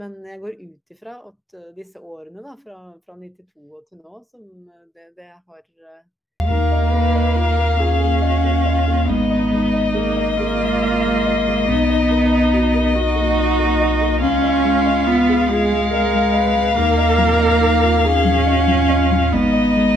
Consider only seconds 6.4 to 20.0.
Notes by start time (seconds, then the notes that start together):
Already playing: F#3 F#4
6.49 D#2 A#3 A#4 F5
6.72 D#5
6.92 A#3 B4
7.15 D#5
7.35 F4 A#4
7.57 A#4
7.76 C#4 F4 G#4
8.01 A#3
8.22 F#4 D#5
8.44 A#3
8.65 F4 D#5
8.88 A#3
9.07 G#1 G#2 B3 D#4 D#5
9.30 D#5
9.51 G#3
9.73 D#5
9.92 A#3 G#4
10.17 D#5
10.37 A#3 F4 G#4
10.61 G#3
10.83 D#5
11.05 G#3
11.26 D#5
11.47 G#3
11.67 B1 B3 D#4
11.89 D#5
12.11 A#4
12.32 D#5
12.53 F#4
12.74 A#4
12.93 D#4 F#4
13.16 A#3
13.37 D#5
13.59 A#3
13.80 D#5
14.01 A#3
14.20 C#2 C#4 F4 F5
14.42 D#5
14.64 G#3
14.86 D#5
15.07 B3 F4
15.29 G#4
15.48 G#3 F4 G#4
15.71 G#3
15.92 A#4 D#5
16.13 G#3
16.33 B4 D#5
16.54 G#3
16.75 D#2 A#3 A#4
16.97 D#5
17.18 F3
17.39 D#5
17.60 D#4
17.82 F4
18.03 C#4 D#4 G#4
18.24 F3
18.46 F#4 D#5
18.67 F3
18.89 F4 D#5
19.11 F3
19.32 G#1 G#2 B3 D#4 D#5
19.53 D#5
19.76 G#3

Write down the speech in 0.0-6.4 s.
Men jeg går ut ifra at uh, disse årene, da, fra, fra 92 og til nå, som det, det har